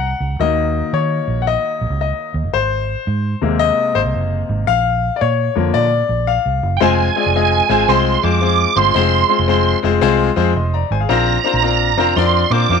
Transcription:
0.00 0.12 C2 medium
0.00 0.41 F#5 medium
0.20 0.35 C#2 medium
0.39 0.81 D#2 loud
0.39 2.50 D#3 medium
0.39 2.50 F#3 soft
0.39 2.50 A#3 medium
0.39 0.95 D#5 medium
0.93 1.20 D#3 medium
0.93 1.43 C#5 medium
1.28 1.55 A#1 medium
1.42 1.47 F#5 medium
1.47 1.99 D#5 medium
1.81 1.88 A#1 medium
1.90 2.11 C#2 medium
2.01 2.33 D#5 medium
2.34 2.42 D#2 medium
2.43 2.51 F#1 medium
2.53 2.94 G#1 loud
2.53 3.64 C5 medium
3.07 3.34 G#2 medium
3.42 3.70 D#2 medium
3.42 4.63 C3 medium
3.42 4.64 G#3 medium
3.42 4.64 A#3 medium
3.59 3.96 D#5 loud
3.95 4.03 G#1 medium
3.95 4.00 C5 medium
4.05 4.12 C2 medium
4.15 4.41 F#1 medium
4.49 4.64 G#1 loud
4.67 5.09 A#1 loud
4.67 5.17 F5 loud
5.16 5.21 D5 medium
5.21 5.48 A#2 loud
5.21 5.76 C#5 medium
5.55 5.71 F2 loud
5.55 5.87 D3 medium
5.55 5.87 F3 soft
5.55 5.87 A#3 medium
5.74 6.01 A#2 loud
5.74 6.29 D5 medium
6.09 6.37 A#1 medium
6.27 6.77 F5 medium
6.46 6.59 C2 medium
6.63 6.77 F#1 medium
6.77 7.08 G#3 loud
6.77 6.82 G5 medium
6.81 7.08 F1 loud
6.81 7.08 C4 medium
6.81 7.08 F4 medium
6.81 7.09 G#4 medium
6.81 7.08 C5 loud
6.81 7.92 G#5 medium
7.16 7.30 G#3 medium
7.16 7.30 C4 medium
7.16 7.31 F4 medium
7.16 7.31 G#4 medium
7.16 7.31 D5 medium
7.26 7.60 F1 loud
7.35 7.62 G#3 medium
7.35 7.62 C4 medium
7.35 7.62 F4 medium
7.35 7.62 G#4 medium
7.35 7.62 D#5 medium
7.69 7.84 G#1 loud
7.69 7.84 G#3 medium
7.69 7.84 C4 medium
7.69 7.84 F4 medium
7.69 7.84 G#4 medium
7.69 7.85 C5 loud
7.88 8.15 C2 loud
7.88 8.15 G#3 loud
7.88 8.15 C4 medium
7.88 8.15 F4 loud
7.88 8.16 G#4 medium
7.88 8.16 C5 loud
7.88 8.24 C6 loud
8.23 8.65 F2 medium
8.23 8.37 G#3 medium
8.23 8.37 C4 medium
8.23 8.38 F4 medium
8.23 8.38 G#4 medium
8.23 8.38 C5 medium
8.23 8.78 D6 loud
8.41 8.68 G#3 medium
8.41 8.68 C4 medium
8.41 8.68 F4 medium
8.41 8.69 G#4 medium
8.41 8.69 C5 medium
8.76 8.91 G1 loud
8.76 8.91 G#3 medium
8.76 8.91 C4 medium
8.76 8.91 F4 medium
8.76 8.91 G#4 medium
8.76 8.91 C5 medium
8.76 9.79 C6 loud
8.94 9.22 F1 loud
8.94 9.21 G#3 medium
8.94 9.22 C4 medium
8.94 9.22 F4 medium
8.94 9.22 G#4 medium
8.94 9.22 C5 loud
9.28 9.44 G#3 medium
9.28 9.44 C4 medium
9.28 9.44 F4 medium
9.28 9.45 G#4 medium
9.28 9.45 C5 medium
9.39 9.73 F1 loud
9.48 9.75 G#3 medium
9.48 9.75 C4 medium
9.48 9.75 F4 medium
9.48 9.76 G#4 medium
9.48 9.76 C5 loud
9.83 9.98 F1 loud
9.83 9.98 G#3 medium
9.83 9.98 C4 medium
9.83 9.98 F4 medium
9.83 9.98 G#4 medium
9.83 9.99 C5 loud
10.01 10.29 C2 loud
10.01 10.28 G#3 loud
10.01 10.29 C4 loud
10.01 10.29 F4 loud
10.01 10.29 G#4 loud
10.01 10.29 C5 loud
10.36 10.57 F2 loud
10.36 10.51 G#3 medium
10.36 10.51 C4 medium
10.36 10.51 F4 medium
10.36 10.51 G#4 medium
10.36 10.51 C5 loud
10.56 10.82 F1 loud
10.56 10.72 C6 medium
10.74 10.90 D5 medium
10.74 10.90 A#5 medium
10.91 11.05 G#1 loud
10.91 11.00 C5 medium
10.91 11.00 G#5 medium
11.00 11.26 G#4 medium
11.00 11.25 F5 medium
11.09 11.36 A#1 loud
11.09 11.36 C4 loud
11.09 11.36 D4 medium
11.09 11.36 F4 medium
11.09 11.36 A#4 medium
11.09 11.36 C5 loud
11.09 12.19 A#5 medium
11.44 11.58 C4 medium
11.44 11.59 D4 medium
11.44 11.59 F4 medium
11.44 11.59 A#4 medium
11.44 11.59 C5 medium
11.54 11.97 A#1 medium
11.62 11.89 C4 medium
11.62 11.89 D4 medium
11.62 11.90 F4 medium
11.62 11.90 A#4 medium
11.62 11.90 D5 medium
11.97 12.12 F1 loud
11.97 12.12 C4 medium
11.97 12.12 D4 medium
11.97 12.12 F4 medium
11.97 12.12 A#4 medium
11.97 12.13 C5 loud
12.16 12.43 F2 loud
12.16 12.43 C4 loud
12.16 12.43 D4 medium
12.16 12.43 F4 medium
12.16 12.43 A#4 loud
12.16 12.44 D5 loud
12.16 12.52 C6 loud
12.50 12.65 A#2 loud
12.50 12.65 C4 medium
12.50 12.65 D4 medium
12.50 12.66 F4 medium
12.50 12.66 A#4 medium
12.50 12.66 C5 medium
12.50 12.80 D6 loud
12.69 12.80 F2 medium
12.69 12.80 C4 medium
12.69 12.80 D4 medium
12.69 12.80 F4 medium
12.69 12.80 A#4 medium
12.69 12.80 C5 medium

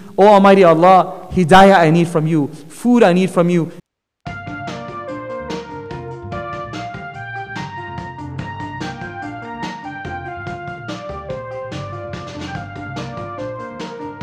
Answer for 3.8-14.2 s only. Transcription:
4.25 4.53 G1 medium
4.25 4.69 F5 medium
4.25 kick medium
4.25 closed hi-hat medium
4.46 4.59 D4 medium
4.46 kick medium
4.46 closed hi-hat soft
4.57 4.75 C2 medium
4.67 4.80 A#3 medium
4.67 5.09 D5 loud
4.67 snare medium
4.67 closed hi-hat medium
4.88 4.97 G1 medium
4.88 5.01 F4 medium
4.88 kick medium
4.88 closed hi-hat medium
5.07 5.27 A#1 medium
5.07 5.22 D4 medium
5.07 5.50 C5 loud
5.07 closed hi-hat medium
5.29 5.55 A#3 medium
5.29 closed hi-hat medium
5.39 5.71 D2 medium
5.49 6.11 A#4 loud
5.49 snare loud
5.49 closed hi-hat medium
5.69 5.79 G1 medium
5.69 5.82 D4 medium
5.69 closed hi-hat medium
5.90 6.09 F1 medium
5.90 6.03 F4 medium
5.90 kick medium
5.90 closed hi-hat medium
6.11 6.24 F4 medium
6.11 closed hi-hat medium
6.22 6.31 G2 medium
6.31 6.65 D2 medium
6.31 6.57 F4 medium
6.31 6.75 D5 loud
6.31 kick medium
6.31 closed hi-hat medium
6.53 kick medium
6.53 snare soft
6.53 closed hi-hat medium
6.63 6.81 A#1 medium
6.73 7.17 F5 loud
6.73 snare medium
6.73 closed hi-hat medium
6.93 7.12 D2 medium
6.93 7.20 G4 medium
6.93 kick medium
6.93 closed hi-hat medium
7.13 7.41 A#1 medium
7.13 7.58 G5 loud
7.13 closed hi-hat medium
7.35 7.62 G4 medium
7.35 closed hi-hat medium
7.46 7.57 A#1 medium
7.56 7.74 G1 medium
7.56 8.19 A#5 loud
7.56 snare loud
7.56 closed hi-hat medium
7.77 8.03 F4 medium
7.77 closed hi-hat soft
7.87 8.15 F1 medium
7.97 kick medium
7.97 closed hi-hat medium
8.18 8.39 F1 medium
8.18 8.31 D4 medium
8.18 closed hi-hat medium
8.38 8.66 G1 medium
8.38 8.83 A#5 loud
8.38 kick loud
8.38 closed hi-hat medium
8.59 8.73 D4 medium
8.59 kick medium
8.59 closed hi-hat medium
8.70 8.88 C2 medium
8.80 8.94 A#3 medium
8.80 9.25 G5 medium
8.80 snare medium
8.80 closed hi-hat medium
9.01 9.11 G1 medium
9.01 9.14 F4 medium
9.01 kick medium
9.01 closed hi-hat medium
9.22 9.40 A#1 medium
9.22 9.35 D4 medium
9.22 9.46 F5 loud
9.22 closed hi-hat medium
9.42 9.68 A#3 medium
9.42 9.84 A#5 loud
9.42 closed hi-hat medium
9.53 9.85 D2 medium
9.63 snare medium
9.63 closed hi-hat medium
9.83 9.93 G1 medium
9.83 9.96 D4 medium
9.83 10.29 G5 loud
9.83 closed hi-hat medium
10.04 10.23 F1 medium
10.04 10.18 F4 medium
10.04 kick medium
10.04 closed hi-hat medium
10.25 10.39 F4 medium
10.25 10.47 F5 loud
10.25 closed hi-hat soft
10.36 10.45 G2 medium
10.46 10.79 D2 medium
10.46 10.72 F4 medium
10.46 10.90 F5 loud
10.46 kick medium
10.46 closed hi-hat medium
10.68 kick medium
10.68 closed hi-hat soft
10.77 10.96 A#1 medium
10.88 11.30 D5 medium
10.88 snare medium
10.88 closed hi-hat medium
11.09 11.27 D2 medium
11.09 11.35 G4 medium
11.09 kick medium
11.09 closed hi-hat medium
11.29 11.57 A#1 medium
11.29 11.73 C5 medium
11.29 kick medium
11.29 closed hi-hat medium
11.51 11.77 G4 medium
11.51 closed hi-hat medium
11.61 11.73 A#1 medium
11.71 11.89 G1 medium
11.71 12.34 D5 medium
11.71 snare medium
11.71 closed hi-hat medium
11.92 12.18 F4 medium
11.92 closed hi-hat medium
12.03 12.30 F1 medium
12.13 kick medium
12.13 snare medium
12.27 snare medium
12.34 12.55 F1 medium
12.34 12.47 D4 medium
12.41 snare medium
12.48 12.58 G5 medium
12.55 12.82 G1 medium
12.55 13.00 F5 loud
12.55 kick medium
12.55 closed hi-hat medium
12.75 12.88 D4 medium
12.75 kick medium
12.75 closed hi-hat medium
12.86 13.04 C2 medium
12.96 13.09 A#3 medium
12.96 13.39 D5 medium
12.96 snare loud
12.96 closed hi-hat medium
13.17 13.26 G1 medium
13.17 13.31 F4 medium
13.17 kick medium
13.17 closed hi-hat medium
13.37 13.56 A#1 medium
13.37 13.51 D4 medium
13.37 13.82 C5 loud
13.37 snare soft
13.37 closed hi-hat medium
13.59 13.85 A#3 medium
13.59 closed hi-hat medium
13.70 14.02 D2 medium
13.79 14.23 A#4 medium
13.79 snare medium
13.79 closed hi-hat medium
13.99 14.09 G1 medium
13.99 14.12 D4 medium
13.99 closed hi-hat medium

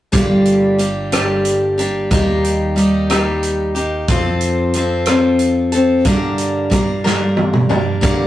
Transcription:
0.12 2.07 G1 medium
0.12 0.79 G2 medium
0.12 0.79 D3 medium
0.12 0.78 G3 medium
0.12 0.79 A#3 medium
0.12 0.79 D4 medium
0.12 0.80 G4 medium
0.12 kick loud
0.12 closed hi-hat medium
0.45 closed hi-hat medium
0.79 1.12 G3 medium
0.79 1.11 A#3 medium
0.79 1.11 D4 medium
0.79 1.11 G4 medium
0.79 closed hi-hat medium
1.12 1.79 G2 medium
1.12 1.78 D3 medium
1.12 1.79 G3 medium
1.12 1.78 A#3 medium
1.12 1.78 D4 medium
1.12 1.76 G4 medium
1.12 cross-stick medium
1.12 closed hi-hat medium
1.45 closed hi-hat medium
1.78 2.10 G3 soft
1.78 2.10 A#3 soft
1.78 2.11 D4 soft
1.78 2.11 G4 medium
1.78 closed hi-hat medium
2.11 4.05 D#2 medium
2.11 2.77 D#3 medium
2.11 2.75 G3 medium
2.11 2.75 A#3 medium
2.11 2.77 D#4 medium
2.11 2.77 G4 medium
2.11 kick loud
2.11 closed hi-hat medium
2.45 closed hi-hat medium
2.76 3.09 G3 medium
2.76 3.10 A#3 medium
2.76 3.09 D#4 medium
2.76 3.09 G4 medium
2.76 closed hi-hat medium
3.10 3.76 D#3 medium
3.10 3.76 G3 medium
3.10 3.76 A#3 medium
3.10 3.76 D#4 medium
3.10 3.74 G4 medium
3.10 cross-stick medium
3.10 closed hi-hat medium
3.43 closed hi-hat medium
3.75 4.09 A#3 soft
3.75 4.09 D#4 soft
3.75 4.08 G4 medium
3.75 closed hi-hat soft
4.08 6.02 F2 medium
4.08 4.73 F3 medium
4.08 4.75 C4 medium
4.08 4.75 F4 medium
4.08 4.75 A4 medium
4.08 kick medium
4.08 closed hi-hat medium
4.41 closed hi-hat medium
4.74 5.07 F3 medium
4.74 5.08 C4 medium
4.74 5.07 F4 medium
4.74 5.06 A4 medium
4.74 closed hi-hat medium
5.06 5.74 F3 medium
5.06 5.74 C4 medium
5.06 5.73 F4 medium
5.06 5.71 A4 medium
5.06 cross-stick medium
5.06 closed hi-hat medium
5.39 closed hi-hat soft
5.72 6.06 C4 soft
5.72 6.06 F4 soft
5.72 6.05 A4 medium
5.72 closed hi-hat soft
6.05 6.72 G2 medium
6.05 7.99 G2 medium
6.05 6.71 D3 medium
6.05 6.69 G3 medium
6.05 6.70 A#3 medium
6.05 6.71 D4 medium
6.05 6.72 A#4 medium
6.05 kick medium
6.05 closed hi-hat medium
6.38 closed hi-hat medium
6.70 7.04 G3 medium
6.70 7.04 A#3 medium
6.70 7.03 D4 medium
6.70 7.03 A#4 medium
6.70 kick medium
6.70 closed hi-hat medium
7.04 7.71 G2 medium
7.04 7.71 D3 medium
7.04 7.70 G3 medium
7.04 7.69 A#3 medium
7.04 7.68 D4 medium
7.04 7.68 A#4 medium
7.04 snare soft
7.37 high tom medium
7.53 mid tom medium
7.69 8.01 G3 soft
7.69 8.02 A#3 soft
7.69 8.02 D4 medium
7.69 8.02 A#4 medium
7.69 mid tom medium
8.01 8.26 G2 medium
8.01 8.26 D3 medium
8.01 8.26 G3 medium
8.01 8.26 A#3 medium
8.01 8.26 D4 medium
8.01 8.26 A#4 medium
8.01 kick loud
8.01 closed hi-hat medium

